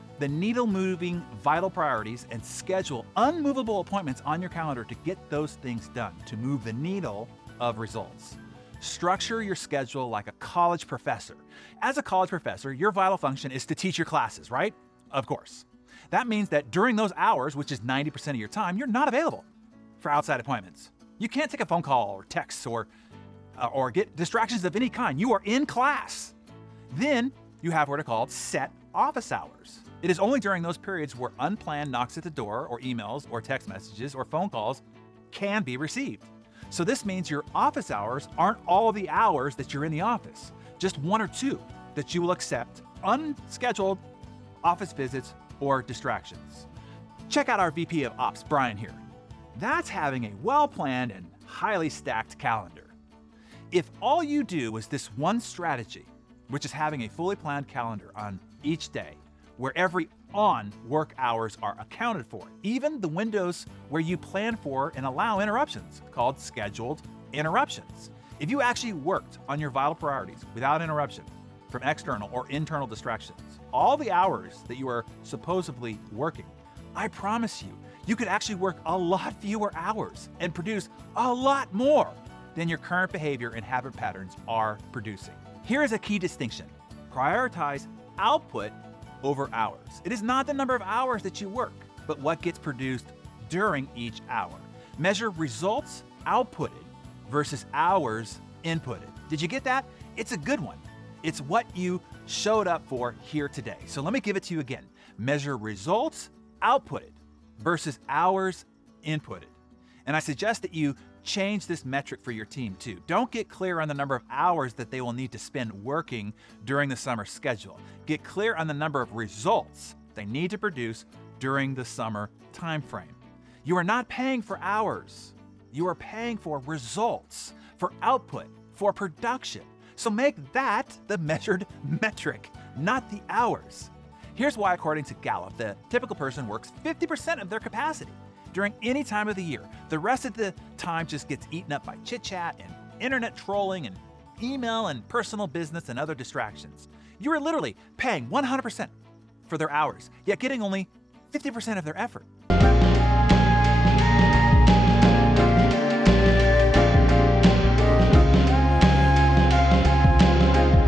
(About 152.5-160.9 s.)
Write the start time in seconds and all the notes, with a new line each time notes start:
Already playing: G#3 C4 D#4 G4 F5
152.58 A#1 D3 G#3 A#3 C4 D4 G#4, kick, ride
152.63 F4 G5
152.82 snare
152.95 G#5, ride
153.29 A#1, snare, ride
153.64 ride
153.85 snare
153.98 A#5, ride
154.19 snare
154.33 A#1, ride
154.53 kick
154.67 G#5, snare, ride
154.88 snare
155.02 G#3 C4 D4 F4, snare, ride
155.34 G#3 C4 D4 G4, ride
155.39 F4 F5
155.57 snare
155.71 D5, ride
155.90 ride
156.06 A#1, snare, ride
156.26 snare
156.40 ride
156.60 ride
156.73 A#1 G#3 C4 D4 F4, ride
156.94 kick
157.08 G#3 C4 D4 F4, ride
157.43 snare, ride
157.64 A#1
157.77 D3 G#3 C4 G4 D#5, ride
158.00 snare
158.10 C#2 C#3 G#3 C4 D#4 F4 D#5, kick, ride
158.15 F4
158.34 snare
158.47 G#5, ride
158.81 C#2, snare, ride
159.16 ride
159.37 snare
159.51 F5, ride
159.71 snare
159.85 C#2 G#5, ride
160.04 kick
160.19 snare, ride
160.41 snare
160.52 G#3 C4 D#4 F4 G#5, ride
160.74 kick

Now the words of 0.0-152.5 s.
the needle moving vital priorities and schedule unmovable appointments on your calendar to get those things done, to move the needle of results. Structure your schedule like a college professor. As a college professor, your vital function is to teach your classes, right? Of course. That means that during those hours, which is 90% of your time, you're not available for outside appointments. You can't take a phone call or text or uh, or get distractions of any kind. You are in class. Then you have what are called set office hours. It is only during those periods where unplanned knocks at the door or emails or text messages or phone calls can be received. So this means your office hours aren't all the hours that you're in the office, just one or two that you will accept unscheduled office visits or distractions. Check out our VP of Ops, Brian, here. That's having a well planned and highly stacked calendar. If all you do is this one strategy, which is having a fully planned calendar on each day, where every on work hours are accounted for, even the windows where you plan for and allow interruptions, called scheduled interruptions. If you actually worked on your vital priorities without interruption from external or internal distractions, all the hours that you are supposedly working, I promise you, you could actually work a lot fewer hours and produce a lot more than your current behavior and habit patterns are producing. Here is a key distinction prioritize output over hours. It is not the number of hours that you work, but what gets produced during each hour. Measure results outputted versus hours inputted. Did you get that? It's a good one. It's what you showed up for here today. So let me give it to you again. Measure results outputted versus hours inputted. And I suggest that you change this metric for your team too. Don't get clear on the number of hours that they will need to spend working during the summer schedule. Get clear on the number of results they need to produce during the summer timeframe. You are not paying for hours. You are paying for results, for output, for production. So make that the measured metric, not the hours. Here's why, according to Gallup, the typical person works 50% of their capacity. during any time of the year. The rest of the time just gets eaten up by chit chat and internet trolling and email and personal business and other distractions. You are literally paying 100% for their hours, yet getting only 50% of their effort.